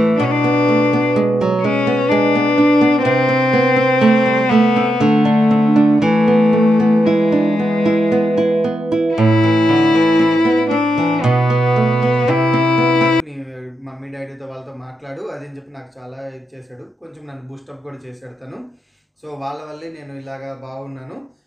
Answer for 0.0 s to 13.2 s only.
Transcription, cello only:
Already playing: A3
0.17 D4
0.25 C#4
0.31 D4
1.61 C#4
2.08 D4
3.02 C4
4.49 B3
4.99 A3
6.03 A3
7.05 G#3
9.14 E4
10.70 D4
11.22 B3
12.29 E4

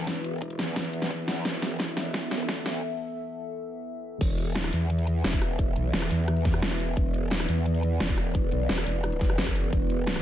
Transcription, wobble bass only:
0.07 E1
0.59 E2
0.76 E2
1.45 E1
1.97 E1
2.49 D2
4.21 E1
4.73 E2
5.24 E1
5.59 E1
5.76 B1
5.93 E1
6.11 E2
6.62 E1
6.97 E1
7.49 E2
8.00 E1
8.35 E1
8.52 B1
8.69 E1
8.87 E1
9.21 F#1
9.73 E1

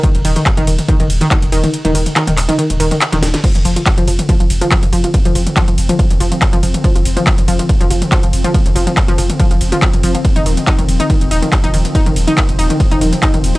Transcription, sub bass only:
0.15 D#1
0.25 D#1
0.57 D#1
0.67 D#1
1.00 D#1
1.10 D#1
1.42 D#1
1.52 D#1
1.85 D#1
1.95 D#1
2.27 D#1
2.37 D#1
2.70 D#1
2.80 D#1
3.13 D#1
3.22 D#1
3.55 F1
3.65 F1
3.98 F1
4.08 F1
4.40 F1
4.50 F1
4.83 F1
4.93 F1
5.25 F1
5.35 F1
5.68 F1
5.78 F1
6.10 F1
6.20 F1
6.53 F1
6.63 F1
6.95 F1
7.05 F1
7.38 F1
7.48 F1
7.81 F1
7.91 F1
8.23 F1
8.33 F1
8.66 F1
8.76 F1
9.08 F1
9.18 F1
9.51 F1
9.61 F1
9.93 F1
10.03 F1
10.36 D#1
10.46 D#1
10.78 D#1
10.88 D#1
11.21 D#1
11.31 D#1
11.64 D#1
11.74 D#1
12.06 D#1
12.16 D#1
12.49 D#1
12.59 D#1
12.91 D#1
13.01 D#1
13.34 D#1
13.44 D#1

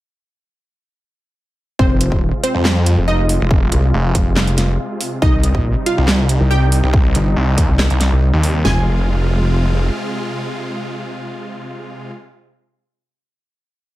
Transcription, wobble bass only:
1.79 F1
2.12 D#1
2.97 F1
3.72 C2
4.15 F1
5.22 C2
5.55 A#1
6.40 C2
7.15 G1
7.69 C2
8.12 C2
8.65 F1

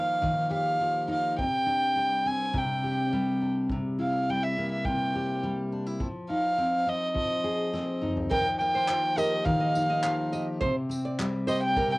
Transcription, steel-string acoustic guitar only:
Already playing: D#3 F3 A#3 D#4
0.22 D#3
0.50 G4
0.80 F3
1.08 D#4
1.39 C3
1.66 D4
1.96 G3
2.26 C4
2.53 C3
2.84 G4
3.13 G3
3.42 D4
3.72 C3
3.99 E4
4.29 G3
4.58 A#3
4.87 C3
5.16 G4
5.43 G3
5.72 D4
5.86 E4
6.00 F3
6.30 D#4
6.58 C4
6.87 C4
7.14 F3
7.44 G#4
7.74 C4
8.01 D#4
8.32 D#3
8.61 A#3
8.90 F3
9.17 G4
9.45 D#3
9.76 D#4
10.05 F3
10.33 G4
10.62 C3
10.89 C4
11.19 G3
11.48 G4
11.78 C3

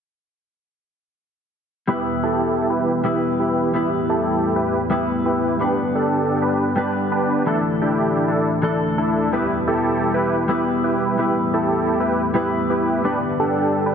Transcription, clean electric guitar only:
1.87 G3 B3 E4 B4
3.04 G3 B3 E4 B4
3.74 G3 B3 E4 B4
4.90 G3 B3 E4 B4
5.59 G3 B3 D4 B4
6.76 G3 B3 D4 B4
7.45 E3 A3 D4 A4
8.62 E3 A3 D4 A4
9.32 G3 B3 E4 B4
10.48 G3 B3 E4 B4
11.18 G3 B3 E4 B4
12.34 G3 B3 E4 B4
13.04 G3 B3 D4 B4

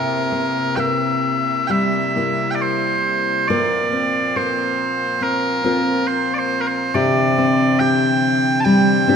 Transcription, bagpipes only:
Already playing: A#4
0.76 E5 G5
1.67 E5 G5
2.51 D5 G5
2.62 C5
3.48 D5
4.36 C5
5.23 A#4
6.07 C5
6.34 D5
6.38 C5
6.61 A#4
6.67 C5
6.95 D5
7.79 G5
8.60 A5
8.64 G5

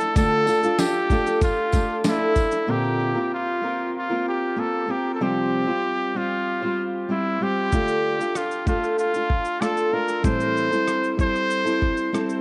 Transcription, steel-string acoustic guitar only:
Already playing: A3 D4 E4 A4
0.15 D3 A3 D4 F4 A4
0.47 A3 D4 F4 A4
0.63 D4 F4 A4
1.10 A3 D4 F4 A4
1.73 A3 D4 F4 A4
2.05 A3 D4 A4
2.67 A#2 D3 A#3 C4 F4 A#4
3.15 A#3 C4 F4 A#4
3.62 A#3 C4 F4 A#4
4.10 A#3 C4 F4 A#4
4.56 A#3 C4 F4
4.88 A#3 C4 F4 A#4
5.20 C3 F3 G3 C4 F4 C5
5.67 G3 C4 F4 C5
6.15 G3 C4 F4 C5
6.62 G3 C4 F4 C5
7.09 G3 C4 C5
7.40 G3 C4 F4 C5
7.72 D3 A3 D4 F4 A4
8.19 D4 F4 A4
8.66 A3 D4 F4 A4
9.13 D4 F4 A4
9.61 A3 D4 F4 A4
9.93 D4 F4
10.23 A2 E3 G3 C4 E4 A4
10.71 G3 C4 E4 A4
11.17 G3 C4 E4 A4
11.65 G3 C4 E4 A4
12.12 G3 C4 E4 A4

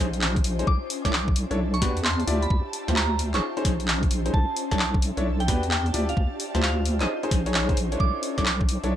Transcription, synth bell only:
0.67 D6
1.05 D6
1.74 C#6
2.05 C6
2.42 B5
2.96 A#5
3.34 C#6
4.34 A5
4.72 A5
5.40 G5
5.71 G5
6.09 F5
6.63 F5
7.01 D#5
8.00 D6
8.38 D6

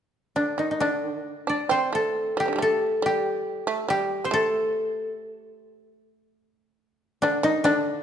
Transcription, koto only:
0.36 D4
0.59 D#4
0.71 D#4
0.80 D4
1.49 D5
1.71 C5
1.95 A4
2.40 G4
2.62 A4
3.06 G4
3.90 G4
4.25 C5
4.33 A4
7.22 D4
7.44 D#4
7.64 D4

